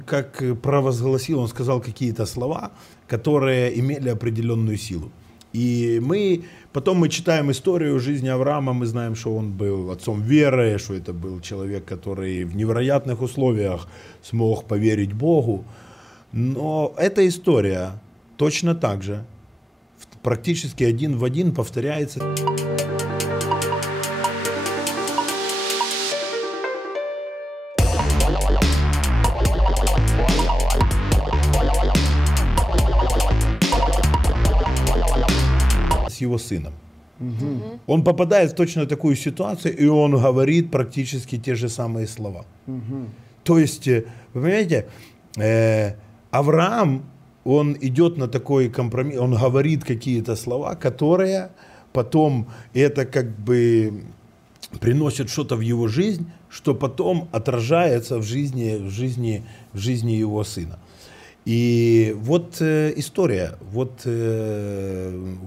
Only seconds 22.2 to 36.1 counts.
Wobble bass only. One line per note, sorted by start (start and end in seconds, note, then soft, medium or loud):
27.78 27.98 G1 loud
28.20 28.60 G1 loud
29.24 29.33 G1 loud
29.35 29.75 A#1 loud
29.77 29.96 G1 loud
30.18 30.79 F1 loud
31.12 31.31 G1 loud
31.53 31.93 G1 loud
32.58 32.66 G1 loud
32.68 33.08 A#1 loud
33.10 33.29 G1 loud
33.72 34.02 G1 loud
34.24 34.33 G1 loud
34.45 34.64 F1 loud
34.87 35.27 F1 loud
35.91 36.00 F1 loud
36.02 36.08 A1 loud